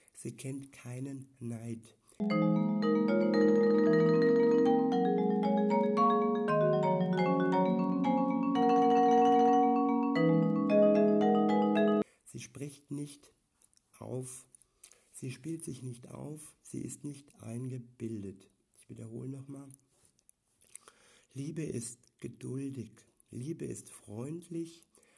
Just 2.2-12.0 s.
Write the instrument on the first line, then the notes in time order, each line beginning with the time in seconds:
marimba
2.30 E3 D#4 C5
2.42 G#3
2.56 A#3
2.69 G#3
2.82 G#3 D#4 A#4
2.95 A#3
3.08 G#3 F4 C#5
3.21 A#3 D#4 C5
3.34 G#3 D#4 A#4
3.41 D#4 A#4
3.48 A#3 D#4 A#4
3.55 D#4 A#4
3.61 G#3 A#4
3.67 D#4 A#4
3.74 A#3 D#4
3.78 A#4
3.84 E3 D#4 A#4
3.91 D#4 A#4
3.99 A#3 D#4 A#4
4.06 D#4 A#4
4.14 C4 D#4 A#4
4.22 D#4 A#4
4.27 A#3 D#4 A#4
4.36 A#3 D#4 A#4
4.43 D#4 A#4
4.51 C4 D#4 A#4
4.58 A#4
4.66 A#3 A#4 G5
4.79 C4
4.92 F#3 A#4 F#5
5.05 G#4
5.18 G#3
5.31 F#3
5.43 G#3 C#5 G#5
5.57 G#4
5.70 A#3 C#5 A#5
5.83 G#4
5.97 A#3 F5 C#6
6.10 G#4
6.22 A#3
6.35 G#4
6.48 D#3 D#5 C6
6.61 F#4
6.73 F#3
6.83 C#5 A#5
6.87 F3
7.00 F#3
7.13 F#4
7.17 C5 G#5
7.26 C#4
7.40 F#4
7.52 F#3 C#5 A#5
7.66 A#3
7.79 C#4
7.92 C4
8.04 A#3 C5 G#5
8.18 C#4
8.30 A#3
8.43 C#4
8.55 A#3 A#4 F#5
8.62 A#4 F#5
8.69 C#4 A#4 F#5
8.76 A#4 F#5
8.82 A#3 A#4 F#5
8.90 A#4 F#5
8.95 C#4 A#4 F#5
9.03 A#4 F#5
9.08 A#3 F#5
9.13 A#4
9.18 A#4 F#5
9.22 C#4 F#5
9.27 A#4
9.32 A#3 A#4 F#5
9.39 A#4 F#5
9.45 C#4 A#4 F#5
9.53 F#5
9.63 A#3
9.76 C#4
9.89 A#3
10.03 C#4
10.16 E3 D#4 B4
10.29 G#3
10.43 D#4
10.56 C#4
10.70 G#3 G#4 D#5
10.82 D#4
10.95 G#3 G#4 E5
11.08 D#4
11.21 G#3 A#4 F#5
11.35 D#4
11.49 G#3 B4 G#5
11.62 D#4
11.75 G#3 G#4 E5
11.88 D#4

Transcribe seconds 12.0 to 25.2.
sie spricht nicht auf, sie spielt sich nicht auf, sie ist nicht eingebildet. Ich wiederhole nochmal. Liebe ist geduldig, Liebe ist freundlich,